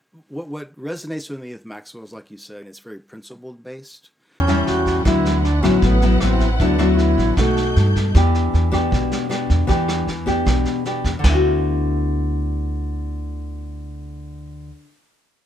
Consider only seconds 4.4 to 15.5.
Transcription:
Already playing: E2 E3 C#4 A4 G6
4.47 G3 C#4 E4, snare
4.66 E2 F#4, snare
4.86 kick, snare
5.04 D2 D3 F#3 B3 E4 B4 F#5, kick, cross-stick, snare
5.25 snare
5.43 D4, snare
5.61 A1 F#3 B3 C#4 E4, kick, cross-stick, snare
5.81 A1 A2 B3, kick, snare
6.01 F#3 B3 E4, snare
6.20 A1 F#3 B3 C4 E4, cross-stick, snare
6.40 kick, snare
6.59 D2 D3 F#3 B3 D4 E4, kick, snare
6.79 F#3 B3 E4, cross-stick, snare
6.92 F#4
6.97 E4, snare
7.18 A1, kick, snare
7.37 B1 B2 A3 D#4 F#4 A4 G6, kick, cross-stick, snare
7.57 snare
7.76 G2, snare
7.95 kick, snare
8.15 E2 E3 B3 D4 G4, kick, cross-stick, snare
8.34 snare
8.54 E2, snare
8.71 B3 D4 G4, kick, cross-stick, snare
8.91 B1 B2, kick, snare
9.11 snare
9.29 B3 D4 G4, cross-stick, snare
9.50 E2, kick, snare
9.67 E2 E3 B3 D4 G4, kick, snare
9.88 cross-stick, snare
10.08 E2, snare
10.26 B3 D4 G4, kick, snare
10.46 B1 B2, kick, cross-stick, snare
10.65 snare
10.85 B3 D4 G4, snare
11.04 E2, kick, snare
11.19 D3
11.24 D2 B3, kick, snare, china
11.29 E4
11.34 F#4

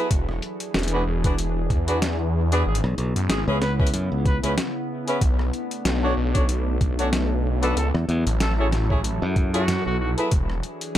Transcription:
0.10 E1 E3 D4 G#4, kick, closed hi-hat
0.29 cross-stick
0.42 closed hi-hat
0.60 closed hi-hat
0.74 E1, snare, closed hi-hat
0.79 closed hi-hat
0.83 closed hi-hat
0.88 closed hi-hat
0.92 B3 D4 F#4 G#4 B4
1.07 E1
1.24 B3 D4 F#4 G#4 B4, kick, closed hi-hat
1.38 closed hi-hat
1.70 E2, kick, closed hi-hat
1.88 B3 D4 F#4 G#4 B4, closed hi-hat
2.02 snare, closed hi-hat
2.51 B3 D4 F#4 G#4 B4, closed hi-hat
2.66 G#1 C#3 B3 E4 G#4
2.75 closed hi-hat
2.84 B1, cross-stick
2.98 B1, closed hi-hat
3.16 F#2, closed hi-hat
3.30 G#1 G#4, snare, closed hi-hat
3.48 C#2 B3 C#4 E4 G#4 B4
3.62 B4, cross-stick, snare, closed hi-hat
3.80 B3 C#4 E4 G#4 B4, kick
3.87 closed hi-hat
3.94 F#2, closed hi-hat
4.12 C#2
4.26 B4, kick, closed hi-hat
4.43 C#2 B3 C#4 E4 G#4 B4, closed hi-hat
4.58 snare, closed hi-hat
5.07 B3 C#4 E4 G#4 B4, closed hi-hat
5.21 B1 A3 D4, kick, closed hi-hat
5.39 cross-stick
5.53 closed hi-hat
5.71 closed hi-hat
5.85 B1, snare, closed hi-hat
6.03 C#4 D4 F#4 A4 C#5
6.17 B1
6.35 C#4 D4 F#4 A4 C#5, kick, closed hi-hat
6.49 closed hi-hat
6.81 B1, kick, closed hi-hat
6.99 C#4 D4 F#4 A4 C#5, closed hi-hat
7.13 snare, closed hi-hat
7.63 B3 D4 F#4 A4 B4, closed hi-hat
7.76 C#2 F#3 E4 A4, closed hi-hat
7.94 E2, cross-stick
8.09 E2, closed hi-hat
8.26 A1, closed hi-hat
8.40 A4, snare, closed hi-hat
8.58 C#4 E4 G#4 A4 C#5
8.72 cross-stick, snare, closed hi-hat
8.90 C#4 E4 G#4 A4 C#5, kick
9.04 closed hi-hat
9.22 F#2
9.36 kick, closed hi-hat
9.54 C#4 E4 F#4 G#4 A4 C#5, closed hi-hat
9.68 F#2, snare, closed hi-hat
9.86 B1 F#4
10.00 F#4
10.17 B3 E4 G#4 A4 B4, closed hi-hat
10.31 E1 E3 D4 G#4, kick, closed hi-hat
10.50 cross-stick
10.63 closed hi-hat
10.81 closed hi-hat

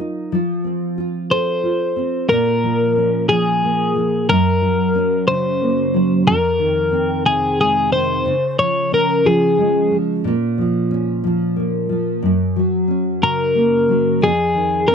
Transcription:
Already playing: F#3 F4 A#4
0.00 D#4
0.32 F3
0.64 C4
0.98 F4
1.30 A4 C5
1.63 F4
1.96 C4
2.29 A#2 A#4
2.64 F3
2.96 C#4
3.29 F3 G#4
3.63 A#3
3.96 F3
4.29 F#2 A#4
4.61 F#3
4.95 C#4
5.28 C#3 C5
5.61 A#3
5.94 F#3
6.27 F2 A#4
6.59 D#3
6.92 C4
7.26 C3 G#4
7.60 G#3 G#4
7.93 D#3 C5
8.26 C#3
8.59 F3 C#5
8.92 C#4 A#4
9.25 F3 G#4
9.58 G#3
9.91 F3
10.24 A#2
10.58 F3
10.91 C#4
11.24 F3
11.56 A#3
11.89 F3
12.23 F#2
12.56 F#3
12.88 C#4
13.22 C#3 A#4
13.55 A#3
13.89 F#3
14.21 F2 G#4
14.55 D#3
14.88 C4 A#4

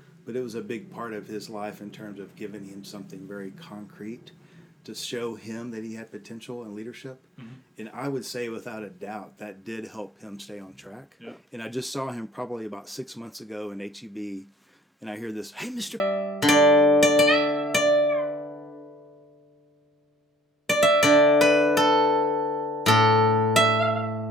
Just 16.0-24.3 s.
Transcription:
Already playing: G3 D5 E5 G5 A5
16.42 D3
16.49 D5
17.03 D5
17.19 E5
17.74 D5
18.22 B4
20.69 D5
20.83 E5
21.03 D3 D5
21.41 B4
21.77 A4
22.86 A2 A4
23.56 E5

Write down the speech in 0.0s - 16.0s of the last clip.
but it was a big part of his life in terms of giving him something very concrete to show him that he had potential and leadership. And I would say, without a doubt, that did help him stay on track. Yeah. And I just saw him probably about six months ago in HEB, and I hear this, "Hey, Mr.